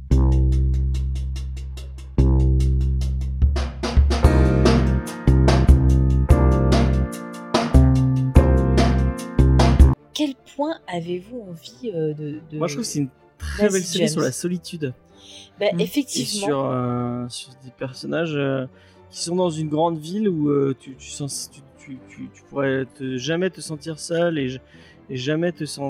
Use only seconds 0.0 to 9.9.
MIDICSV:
0, 0, Header, 1, 4, 480
1, 0, Start_track
1, 0, Key_signature, -3, "minor"
1, 0, Tempo, 412371
1, 133, Time_signature, 5, 2, 24, 8
1, 11564, End_track
2, 0, Start_track
2, 0, Title_t, "Grand piano"
2, 0, Program_c, 0, 0
2, 4922, Note_on_c, 0, 53, 65
2, 4940, Note_on_c, 0, 58, 58
2, 4962, Note_on_c, 0, 63, 74
2, 7284, Note_off_c, 0, 53, 0
2, 7292, Note_off_c, 0, 58, 0
2, 7303, Note_off_c, 0, 63, 0
2, 7320, Note_on_c, 0, 53, 63
2, 7338, Note_on_c, 0, 58, 63
2, 7354, Note_on_c, 0, 62, 71
2, 9678, Note_off_c, 0, 53, 0
2, 9687, Note_off_c, 0, 58, 0
2, 9695, Note_off_c, 0, 62, 0
2, 9723, Note_on_c, 0, 53, 65
2, 9740, Note_on_c, 0, 58, 61
2, 9760, Note_on_c, 0, 60, 72
2, 11564, Note_off_c, 0, 53, 0
2, 11564, Note_off_c, 0, 58, 0
2, 11564, Note_off_c, 0, 60, 0
2, 11564, End_track
3, 0, Start_track
3, 0, Title_t, "Fretless electric bass"
3, 0, Program_c, 1, 35
3, 129, Note_on_c, 1, 36, 61
3, 2493, Note_off_c, 1, 36, 0
3, 2540, Note_on_c, 1, 36, 64
3, 4898, Note_off_c, 1, 36, 0
3, 4939, Note_on_c, 1, 36, 104
3, 5775, Note_off_c, 1, 36, 0
3, 6138, Note_on_c, 1, 36, 83
3, 6557, Note_off_c, 1, 36, 0
3, 6616, Note_on_c, 1, 36, 75
3, 7243, Note_off_c, 1, 36, 0
3, 7336, Note_on_c, 1, 36, 97
3, 8170, Note_off_c, 1, 36, 0
3, 9012, Note_on_c, 1, 48, 74
3, 9638, Note_off_c, 1, 48, 0
3, 9733, Note_on_c, 1, 36, 112
3, 10565, Note_off_c, 1, 36, 0
3, 10925, Note_on_c, 1, 36, 87
3, 11344, Note_off_c, 1, 36, 0
3, 11399, Note_on_c, 1, 36, 79
3, 11564, Note_off_c, 1, 36, 0
3, 11564, End_track
4, 0, Start_track
4, 0, Title_t, "Drums"
4, 130, Note_on_c, 9, 42, 61
4, 246, Note_off_c, 9, 42, 0
4, 368, Note_on_c, 9, 42, 49
4, 484, Note_off_c, 9, 42, 0
4, 603, Note_on_c, 9, 42, 63
4, 720, Note_off_c, 9, 42, 0
4, 854, Note_on_c, 9, 42, 43
4, 971, Note_off_c, 9, 42, 0
4, 1094, Note_on_c, 9, 42, 61
4, 1211, Note_off_c, 9, 42, 0
4, 1340, Note_on_c, 9, 42, 50
4, 1456, Note_off_c, 9, 42, 0
4, 1578, Note_on_c, 9, 42, 55
4, 1694, Note_off_c, 9, 42, 0
4, 1819, Note_on_c, 9, 42, 47
4, 1936, Note_off_c, 9, 42, 0
4, 2057, Note_on_c, 9, 42, 65
4, 2174, Note_off_c, 9, 42, 0
4, 2302, Note_on_c, 9, 42, 41
4, 2418, Note_off_c, 9, 42, 0
4, 2545, Note_on_c, 9, 42, 59
4, 2661, Note_off_c, 9, 42, 0
4, 2784, Note_on_c, 9, 42, 49
4, 2901, Note_off_c, 9, 42, 0
4, 3024, Note_on_c, 9, 42, 62
4, 3140, Note_off_c, 9, 42, 0
4, 3263, Note_on_c, 9, 42, 48
4, 3379, Note_off_c, 9, 42, 0
4, 3503, Note_on_c, 9, 42, 73
4, 3619, Note_off_c, 9, 42, 0
4, 3735, Note_on_c, 9, 42, 51
4, 3851, Note_off_c, 9, 42, 0
4, 3979, Note_on_c, 9, 36, 43
4, 4095, Note_off_c, 9, 36, 0
4, 4142, Note_on_c, 9, 38, 45
4, 4258, Note_off_c, 9, 38, 0
4, 4458, Note_on_c, 9, 38, 58
4, 4574, Note_off_c, 9, 38, 0
4, 4618, Note_on_c, 9, 36, 59
4, 4735, Note_off_c, 9, 36, 0
4, 4775, Note_on_c, 9, 38, 54
4, 4892, Note_off_c, 9, 38, 0
4, 4938, Note_on_c, 9, 49, 91
4, 4940, Note_on_c, 9, 36, 100
4, 4940, Note_on_c, 9, 82, 51
4, 5054, Note_off_c, 9, 49, 0
4, 5056, Note_off_c, 9, 36, 0
4, 5056, Note_off_c, 9, 82, 0
4, 5180, Note_on_c, 9, 42, 57
4, 5185, Note_on_c, 9, 82, 15
4, 5297, Note_off_c, 9, 42, 0
4, 5302, Note_off_c, 9, 82, 0
4, 5416, Note_on_c, 9, 38, 105
4, 5416, Note_on_c, 9, 42, 75
4, 5532, Note_off_c, 9, 38, 0
4, 5532, Note_off_c, 9, 42, 0
4, 5660, Note_on_c, 9, 42, 59
4, 5776, Note_off_c, 9, 42, 0
4, 5900, Note_on_c, 9, 38, 34
4, 5900, Note_on_c, 9, 42, 88
4, 5900, Note_on_c, 9, 82, 53
4, 6016, Note_off_c, 9, 38, 0
4, 6016, Note_off_c, 9, 42, 0
4, 6016, Note_off_c, 9, 82, 0
4, 6139, Note_on_c, 9, 42, 59
4, 6143, Note_on_c, 9, 82, 18
4, 6256, Note_off_c, 9, 42, 0
4, 6259, Note_off_c, 9, 82, 0
4, 6376, Note_on_c, 9, 38, 104
4, 6376, Note_on_c, 9, 42, 78
4, 6492, Note_off_c, 9, 38, 0
4, 6492, Note_off_c, 9, 42, 0
4, 6615, Note_on_c, 9, 82, 47
4, 6619, Note_on_c, 9, 36, 67
4, 6620, Note_on_c, 9, 42, 58
4, 6731, Note_off_c, 9, 82, 0
4, 6735, Note_off_c, 9, 36, 0
4, 6736, Note_off_c, 9, 42, 0
4, 6857, Note_on_c, 9, 42, 83
4, 6974, Note_off_c, 9, 42, 0
4, 7097, Note_on_c, 9, 42, 57
4, 7214, Note_off_c, 9, 42, 0
4, 7337, Note_on_c, 9, 36, 100
4, 7337, Note_on_c, 9, 82, 64
4, 7341, Note_on_c, 9, 42, 83
4, 7453, Note_off_c, 9, 82, 0
4, 7454, Note_off_c, 9, 36, 0
4, 7457, Note_off_c, 9, 42, 0
4, 7580, Note_on_c, 9, 42, 67
4, 7580, Note_on_c, 9, 82, 17
4, 7696, Note_off_c, 9, 82, 0
4, 7697, Note_off_c, 9, 42, 0
4, 7818, Note_on_c, 9, 38, 91
4, 7818, Note_on_c, 9, 42, 85
4, 7935, Note_off_c, 9, 38, 0
4, 7935, Note_off_c, 9, 42, 0
4, 8065, Note_on_c, 9, 42, 52
4, 8181, Note_off_c, 9, 42, 0
4, 8295, Note_on_c, 9, 82, 59
4, 8301, Note_on_c, 9, 42, 84
4, 8412, Note_off_c, 9, 82, 0
4, 8417, Note_off_c, 9, 42, 0
4, 8536, Note_on_c, 9, 82, 19
4, 8541, Note_on_c, 9, 42, 60
4, 8652, Note_off_c, 9, 82, 0
4, 8658, Note_off_c, 9, 42, 0
4, 8779, Note_on_c, 9, 38, 102
4, 8779, Note_on_c, 9, 42, 70
4, 8895, Note_off_c, 9, 38, 0
4, 8895, Note_off_c, 9, 42, 0
4, 9012, Note_on_c, 9, 82, 44
4, 9016, Note_on_c, 9, 36, 69
4, 9020, Note_on_c, 9, 42, 56
4, 9129, Note_off_c, 9, 82, 0
4, 9132, Note_off_c, 9, 36, 0
4, 9137, Note_off_c, 9, 42, 0
4, 9254, Note_on_c, 9, 42, 83
4, 9370, Note_off_c, 9, 42, 0
4, 9496, Note_on_c, 9, 42, 52
4, 9612, Note_off_c, 9, 42, 0
4, 9726, Note_on_c, 9, 82, 53
4, 9735, Note_on_c, 9, 36, 104
4, 9739, Note_on_c, 9, 42, 69
4, 9842, Note_off_c, 9, 82, 0
4, 9852, Note_off_c, 9, 36, 0
4, 9856, Note_off_c, 9, 42, 0
4, 9973, Note_on_c, 9, 82, 18
4, 9977, Note_on_c, 9, 42, 58
4, 10089, Note_off_c, 9, 82, 0
4, 10094, Note_off_c, 9, 42, 0
4, 10213, Note_on_c, 9, 38, 98
4, 10213, Note_on_c, 9, 42, 78
4, 10330, Note_off_c, 9, 38, 0
4, 10330, Note_off_c, 9, 42, 0
4, 10454, Note_on_c, 9, 42, 53
4, 10570, Note_off_c, 9, 42, 0
4, 10688, Note_on_c, 9, 82, 59
4, 10693, Note_on_c, 9, 42, 84
4, 10805, Note_off_c, 9, 82, 0
4, 10809, Note_off_c, 9, 42, 0
4, 10930, Note_on_c, 9, 42, 60
4, 10931, Note_on_c, 9, 82, 21
4, 11047, Note_off_c, 9, 42, 0
4, 11048, Note_off_c, 9, 82, 0
4, 11165, Note_on_c, 9, 38, 108
4, 11165, Note_on_c, 9, 42, 79
4, 11282, Note_off_c, 9, 38, 0
4, 11282, Note_off_c, 9, 42, 0
4, 11402, Note_on_c, 9, 42, 61
4, 11404, Note_on_c, 9, 36, 75
4, 11407, Note_on_c, 9, 82, 47
4, 11518, Note_off_c, 9, 42, 0
4, 11520, Note_off_c, 9, 36, 0
4, 11524, Note_off_c, 9, 82, 0
4, 11564, End_track
0, 0, End_of_file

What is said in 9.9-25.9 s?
quel point avez-vous envie de, de- Moi, je trouve que c'est une très belle série James. sur la solitude. Bah, Mm. Et effectivement. sur, euh, sur des personnages euh, qui sont dans une grande ville où euh, tu, tu, sens, tu, tu, tu, tu pourrais te- jamais te sentir seul et, jamais te sentir.